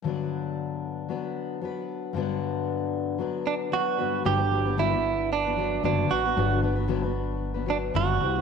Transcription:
X:1
M:4/4
L:1/16
Q:"Swing 16ths" 1/4=114
K:G
V:1 name="Clean electric guitar"
z16 | z8 z2 D2 F4 | G4 E4 D4 D2 F2- | F2 z8 D2 F4 |]
V:2 name="Steel-string acoustic guitar"
[G,,D,F,B,DB]8 [F,B,DB]4 [F,B,DB]4 | [G,,D,F,B,DB]8 [F,B,DB]4 [F,B,DB]2 [G,,D,F,B,DB]2 | [G,,D,F,B,DB] [F,B,DB] [F,B,DB] [F,B,DB] [G,,D,F,B,DB] [F,B,DB]4 [F,B,DB] [F,B,DB]2 [G,,D,F,B,DB]2 [F,B,DB] [F,B,DB] | [G,,D,F,B,DB]2 [F,B,DB] [F,B,DB] [G,,D,F,B,DB] [F,B,DB]4 [F,B,DB] [F,B,DB]2 [G,,D,F,B,DB]2 [G,CEG] [CEG] |]
V:3 name="Upright bass" clef=bass
z16 | z16 | G,,,12 F,,,2 A,,,2 | G,,,12 F,,,2 C,,2 |]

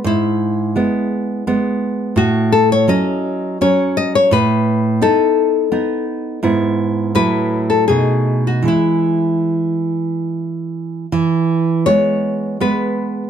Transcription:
X:1
M:3/4
L:1/16
Q:1/4=83
K:E
V:1 name="Nylon-string guitar"
E8- E2 z2 | F2 A c d4 c2 d c | B4 A6 z2 | z4 B3 A G3 F |
E8 z4 | z4 c4 B4 |]
V:2 name="Nylon-string guitar" clef=bass
G,,4 [G,B,]4 [G,B,]4 | A,,4 [F,C]4 [F,C]4 | A,,4 [B,D]4 [B,D]4 | [G,,B,E]4 [A,,F,E]4 [B,,A,D]4 |
[E,G,E]12 | E,4 [G,B,]4 [G,B,]4 |]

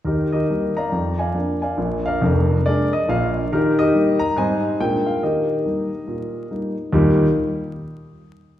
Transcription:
X:1
M:4/4
L:1/8
Q:"Swing" 1/4=140
K:Eb
V:1 name="Grand piano"
[EGB] [GBe]2 [dfb]2 [dfa]2 [dfa]- | [dfa] [Bdf]3 [ABd] e [Bdf]2 | [EGB] [GBe]2 b [cea]2 g f | [GBe]6 z2 |
[E,,B,,G,B,EG] z6 z |]
V:2 name="Grand piano" clef=bass
E,,2 [G,B,E]2 F,,2 [F,B,D]2 | [B,,,B,,]2 [F,,,F,,]2 [A,B,D]2 [B,,,B,,]2 | E,2 [G,B,E]2 [A,,G,CE]2 [B,,A,B,D]2 | E,2 [G,B,E]2 B,,2 [G,B,E]2 |
z8 |]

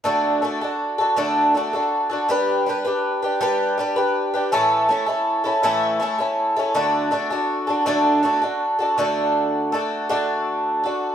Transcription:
X:1
M:6/8
L:1/16
Q:3/8=54
K:D
V:1 name="Twelve-string acoustic guitar"
[D,A,DFA]2 [A,DFA] [DFA]2 [DFA] [D,A,DFA]2 [A,DFA] [DFA]2 [DFA] | [G,DGB]2 [G,DGB] [DGB]2 [DGB] [G,DGB]2 [G,DGB] [DGB]2 [DGB] | [A,,E,A,CEA]2 [A,CEA] [A,CEA]2 [A,CEA] [A,,E,A,CEA]2 [A,CEA] [A,CEA]2 [A,CEA] | [D,A,DFA]2 [A,DFA] [DFA]2 [DFA] [D,A,DFA]2 [A,DFA] [DFA]2 [DFA] |
[D,A,DFA]4 [A,DFA]2 [D,A,DFA]4 [DFA]2 |]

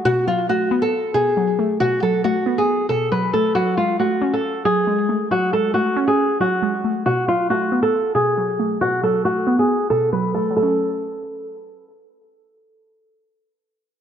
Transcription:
X:1
M:4/4
L:1/16
Q:1/4=137
K:F#m
V:1 name="Nylon-string guitar"
F2 ^E2 F3 A3 G6 | F2 A2 F3 G3 A2 B2 A2 | F2 ^E2 F3 A3 G6 | F2 A2 F3 G3 F6 |
F2 ^E2 F3 A3 G6 | F2 A2 F3 G3 A2 B2 A2 | A12 z4 | z16 |]
V:2 name="Synth pluck" clef=bass
B,,2 F,2 A,2 B,4 B,,2 F,2 A,2 | B,,2 F,2 A,2 B,4 B,,2 F,2 A,2 | F,2 G,2 A,2 C4 F,2 G,2 A,2 | F,2 G,2 A,2 C4 F,2 G,2 A,2 |
B,,2 F,2 A,2 B,4 B,,2 F,2 A,2 | B,,2 F,2 A,2 B,4 B,,2 F,2 A,2 | [F,A,C]16- | [F,A,C]16 |]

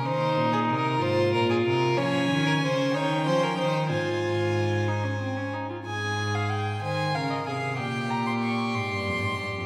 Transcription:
X:1
M:6/8
L:1/16
Q:3/8=62
K:Fphr
V:1 name="Violin"
z12 | [K:Ab] a6 g6 | a8- a2 z2 | a3 f g2 a2 f e f2 |
g2 b c' d'2 c'6 |]
V:2 name="Violin"
c3 A B2 c2 B A B2 | [K:Ab] d3 B c2 d2 c B c2 | c8- c2 z2 | A6 c2 B2 A2 |
G12 |]
V:3 name="Viola"
E6 F6 | [K:Ab] D6 E2 D2 E2 | F6 E D C D E F | z12 |
z12 |]
V:4 name="Cello" clef=bass
E,2 B,,2 C,2 A,,2 B,,2 C,2 | [K:Ab] F,2 E,2 D,2 E,2 F,2 E,2 | A,,8- A,,2 z2 | A,,6 E,2 D,2 C,2 |
B,,6 A,, G,, F,, A,, G,, F,, |]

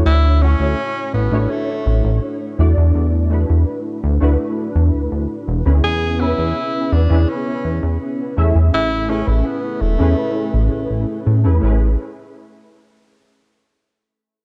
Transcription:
X:1
M:4/4
L:1/16
Q:1/4=83
K:A
V:1 name="Synth keys"
[A,DEFc]2 [A,CEFc]4- [A,CEFc] [A,DEFc]6- [A,DEFc] [A,DEFd]2- | [A,DEFd]2 [A,DEFB]4- [A,DEFB] [A,DEFB]8 [B,CEGB]- | [B,CEGB]2 [B,CEGB]4- [B,CEGB] [B,CEGB]6- [B,CEGB] [A,CEGe]2- | [A,CEGe]2 [A,CEGB]4- [A,CEGB] [A,CEGB]8 [A,CEGB] |
[A,CEGB]2 z12 z2 |]
V:2 name="Tenor saxophone"
E2 C4 B,2 A,4 z4 | z16 | G2 E4 D2 C4 z4 | E2 C A, B,2 A,6 z4 |
z16 |]
V:3 name="Analog synth bass" clef=bass
D,,3 D,, z2 A,,, A,,, z2 A,,, A,,, z2 E,, E,, | E,,3 E,, z2 D,, D,, z2 E,, D,, D,, z E,,, D,, | E,,3 E,, z2 E,, E,, z2 E,, E,, z2 E,, E,, | A,,,3 A,,, z2 E,,, E,, z2 A,,, A,,, A,,, z A,, E,, |
A,,,2 z12 z2 |]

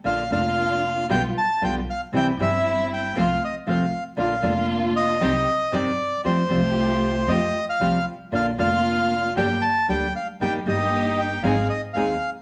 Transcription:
X:1
M:4/4
L:1/16
Q:1/4=116
K:Bb
V:1 name="Bandoneon"
f2 f6 g2 a2 g2 f2 | g2 =e4 g2 f2 _e2 f3 z | f4 z2 e6 d4 | c8 e3 f3 z2 |
f2 f6 g2 a2 g2 f2 | g2 e4 g2 f2 e2 f3 z |]
V:2 name="String section"
[B,DF]2 [B,DF]6 [G,=B,F]2 z2 [G,B,F]2 z2 | [G,C=E]2 [G,CE]6 [A,CF]2 z2 [A,CF]2 z2 | [B,DF]2 [B,DF]6 [CEG]2 z2 [CEG]2 z2 | [A,FG]2 [A,FG]6 [A,FG]2 z2 [A,FG]2 z2 |
[B,DF]2 [B,DF]6 [B,DG]2 z2 [B,DG]2 z2 | [B,EG]2 [B,EG]6 [CE_A]2 z2 [CEA]2 z2 |]
V:3 name="Nylon-string guitar"
[D,B,DF]2 [D,B,DF]2 z4 [=B,,D,G,=B,F]2 z2 [B,,D,G,B,F]2 z2 | [C,=E,G,C=E]2 [C,E,G,CE]2 z4 [C,F,A,CF]2 z2 [C,F,A,CF]2 z2 | [D,B,DF]2 [D,B,DF]2 z4 [C,E,G,CG]2 z2 [C,E,G,CG]2 z2 | [F,G,CF]2 [F,G,CF]2 z4 [F,G,CF]2 z2 [F,G,CF]2 z2 |
[D,B,DF]2 [D,B,DF]2 z4 [D,G,B,DG]2 z2 [D,G,B,DG]2 z2 | [E,G,B,EG]2 [E,G,B,EG]2 z4 [E,_A,CE_A]2 z2 [E,A,CEA]2 z2 |]
V:4 name="Upright bass" clef=bass
B,,,2 F,,,6 =B,,,2 z2 B,,,2 z2 | C,,2 G,,,6 C,,2 z2 C,,2 z2 | B,,,2 F,,,6 C,,2 z2 G,,,2 z2 | F,,2 C,,6 F,,2 z2 C,,2 z2 |
B,,,2 F,,,6 G,,,2 z2 D,,2 z2 | G,,,2 G,,,6 _A,,,2 z2 E,,2 z2 |]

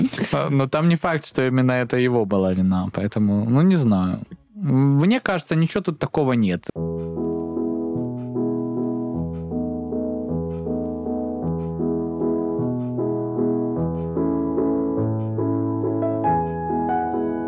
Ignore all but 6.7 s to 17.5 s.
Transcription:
X:1
M:3/4
L:1/8
Q:1/4=151
K:E
V:1 name="Grand piano"
z6 | z6 | z6 | z6 |
z6 | z6 | z6 | z4 z e |
g3 f3 |]
V:2 name="Grand piano"
E,,2 [G,B,E]2 [G,B,E]2 | B,,2 [G,B,E]2 [G,B,E]2 | E,,2 [A,B,D]2 [A,B,D]2 | E,,2 [A,B,D]2 [A,B,D]2 |
E,,2 [G,B,E]2 [G,B,E]2 | B,,2 [G,B,E]2 [G,B,E]2 | E,,2 [A,CE]2 [A,CE]2 | A,,2 [A,CE]2 [A,CE]2 |
E,,2 [G,B,E]2 [G,B,E]2 |]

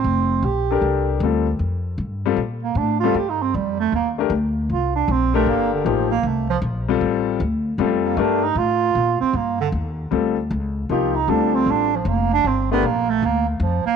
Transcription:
X:1
M:4/4
L:1/8
Q:"Swing" 1/4=155
K:Cdor
V:1 name="Grand piano"
z3 [DGAB]3 [G,CFA] z | z3 [G,CFA] z3 [G,CFA] | z4 z [A,DGB] z2 | z3 [DGAB]3 [F,B,EG] z |
z3 [G,CFA]3 z2 | [G,CFA]2 [A,DGB] z4 z | z4 [G,CFA] z3 | [F,B,EG] z [G,CFA]3 z3 |
z [A,DGB] z6 |]
V:2 name="Bass clarinet"
C2 G3 z3 | z4 z B, D F | (3G E C G, A, B, z3 | F D C A, B, D, F, B, |
A, F, z6 | A, B, D E F3 C | B, D, z6 | F E D C D F, B, D |
C =B, _B, A, B, D, F, B, |]
V:3 name="Upright bass" clef=bass
F,,,2 B,,,2 C,,2 D,,2 | F,,2 G,,2 B,,2 A,,2 | G,,2 F,,2 E,,2 D,,2 | C,,2 B,,,2 G,,,2 A,,,2 |
C,,2 B,,,2 A,,,2 D,,2 | F,,2 G,,2 A,,2 B,, z | G,,2 E,,2 D,,2 _D,,2 | C,,2 D,,2 A,,,2 F,,,2 |
G,,,2 B,,,2 D,,2 F,, z |]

